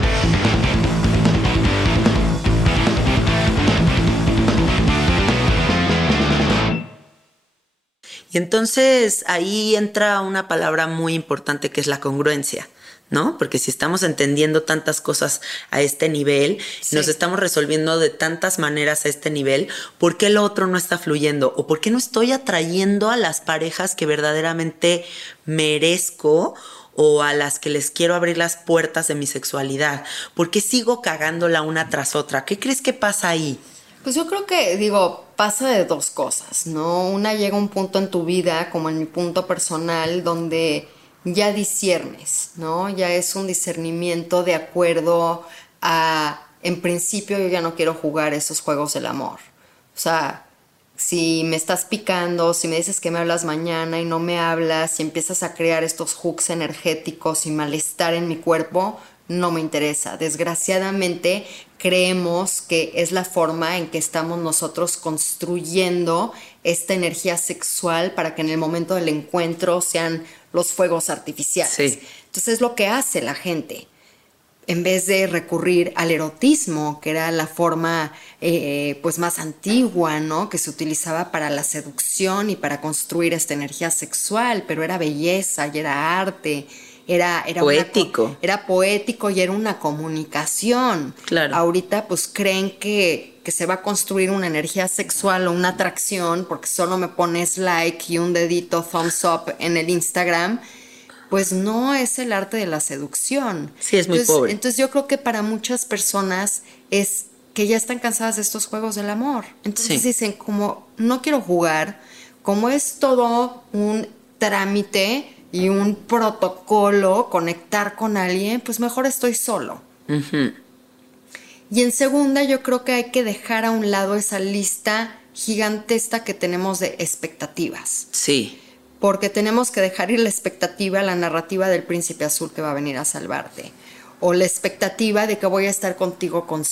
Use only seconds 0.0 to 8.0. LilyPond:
<<
  \new Staff \with { instrumentName = "Distorted electric guitar" } { \clef bass \time 4/4 \key a \minor \tempo 4 = 149 <a, e a>8 <a, e>16 <g, d>16 <a, e>16 <a, e>16 <c g>16 <a, e>16 <a, e>8 <a, e>16 <a, e>8 <a, e>16 <b, fis>16 <a, e>16 | <g, d g>8 <a, e>16 <a, e>16 <a, e>16 <a, e>8 r16 <a, e>8 <e b>16 <a, e>16 <a, e>16 <a, e>16 <c g>16 <a, e>16 | <a, e a>8 <a, e>16 <g, d>16 <a, e>16 <a, e>16 <c g>16 <a, e>16 <a, e>8 <a, e>16 <a, e>8 <a, e>16 <b, fis>16 <a, e>16 | <d a d'>8 <f c'>16 <g d'>16 <b, fis b>8 <a, e>16 <e b>16 <f c' f'>8 <e b e'>8 <d a d'>4 |
<a, e a>8 r2. r8 | }
  \new Staff \with { instrumentName = "Distorted electric guitar" } { \clef bass \time 4/4 \key a \minor <a, e a>8 <a, e>16 <g, d>16 <a, e>16 <a, e>16 <c g>16 <a, e>16 <a, e>8 <a, e>16 <a, e>8 <a, e>16 <b, fis>16 <a, e>16 | <g, d g>8 <a, e>16 <a, e>16 <a, e>16 <a, e>8 r16 <a, e>8 <e b>16 <a, e>16 <a, e>16 <a, e>16 <c g>16 <a, e>16 | <a, e a>8 <a, e>16 <g, d>16 <a, e>16 <a, e>16 <c g>16 <a, e>16 <a, e>8 <a, e>16 <a, e>8 <a, e>16 <b, fis>16 <a, e>16 | <d a d'>8 <f c'>16 <g d'>16 <b, fis b>8 <a, e>16 <e b>16 <f c' f'>8 <e b e'>8 <d a d'>4 |
<a, e a>8 r2. r8 | }
  \new Staff \with { instrumentName = "Distorted electric guitar" } { \clef bass \time 4/4 \key a \minor <a, e a>8 <a, e>16 <g, d>16 <a, e>16 <a, e>16 <c g>16 <a, e>16 <a, e>8 <a, e>16 <a, e>8 <a, e>16 <b, fis>16 <a, e>16 | <g, d g>8 <a, e>16 <a, e>16 <a, e>16 <a, e>8 r16 <a, e>8 <e b>16 <a, e>16 <a, e>16 <a, e>16 <c g>16 <a, e>16 | <a, e a>8 <a, e>16 <g, d>16 <a, e>16 <a, e>16 <c g>16 <a, e>16 <a, e>8 <a, e>16 <a, e>8 <a, e>16 <b, fis>16 <a, e>16 | <d a d'>8 <f c'>16 <g d'>16 <b, fis b>8 <a, e>16 <e b>16 <f c' f'>8 <e b e'>8 <d a d'>4 |
<a, e a>8 r2. r8 | }
  \new Staff \with { instrumentName = "Picked electric bass" } { \clef bass \time 4/4 \key a \minor a,,8 a,,16 g,,16 a,,16 a,,16 c,16 a,,16 a,,8 a,,16 a,,8 a,,16 b,,16 a,,16 | g,,8 a,,16 a,,16 a,,16 a,,8 r16 a,,8 e,16 a,,16 a,,16 a,,16 c,16 a,,16 | a,,8 a,,16 g,,16 a,,16 a,,16 c,16 a,,16 a,,8 a,,16 a,,8 a,,16 b,,16 a,,16 | d,8 f,16 g,16 b,,8 a,,16 e,16 f,8 e,8 d,4 |
a,,8 r2. r8 | }
  \new DrumStaff \with { instrumentName = "Drums" } \drummode { \time 4/4 <cymc bd>8 <hho bd>16 bd16 <hho sn>16 bd16 <hho bd>16 bd16 <hho bd>8 <hho bd>16 bd16 <hho sn>16 bd16 <hho bd>16 bd16 | <hho bd>8 <hho bd>16 bd16 <hho sn>16 bd16 hho8 <hho bd>8 <hho bd>16 bd16 <hho sn>16 bd16 <hho bd>16 bd16 | <hho bd>8 <hho bd>16 bd16 <hho sn>16 bd16 <hho bd>16 <bd sn>16 <hho bd>8 <hho bd>16 bd16 <hho sn>16 bd16 <hho bd>16 bd16 | <hho bd>8 <hho bd>16 bd16 <hho sn>8 <hho bd>16 sn16 sn8 sn8 sn16 sn16 sn16 sn16 |
<cymc sn>4 r4 r4 r4 | }
>>